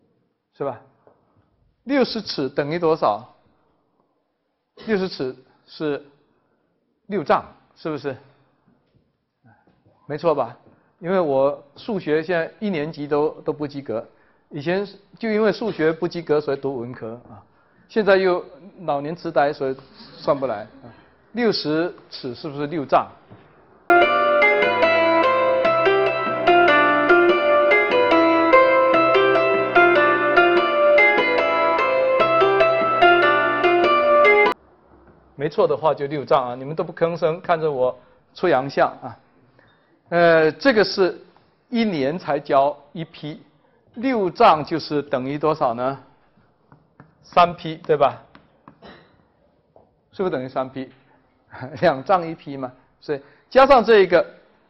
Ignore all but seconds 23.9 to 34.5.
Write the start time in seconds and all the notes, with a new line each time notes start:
Already playing: F4
24.01 E2 D5
24.42 G#4
24.62 A1 B4
24.82 E4
25.23 C5
25.64 C2 E5
25.86 G4
26.06 E5
26.26 B1
26.47 F4
26.68 D4
27.09 F4
27.29 E2 D5
27.71 G#4
27.90 A1 B4
28.11 E4
28.53 C5
28.93 C2 E5
29.14 G4
29.35 E5
29.54 B1
29.75 F4
29.95 D4
30.37 F4
30.56 E2 D5
30.98 G#4
31.17 A1 B4
31.38 E4
31.79 C5
32.19 C2 E5
32.41 G4
32.60 E5
32.81 B1
33.02 F4
33.22 D4
33.64 F4
33.83 E2 D5
34.25 G#4
34.45 A1 B4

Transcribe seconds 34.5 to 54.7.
没错的话就六丈啊！你们都不吭声，看着我出洋相啊。呃，这个是一年才交一批，六丈就是等于多少呢？三批，对吧？是不是等于三批？两丈一批嘛，所以加上这一个，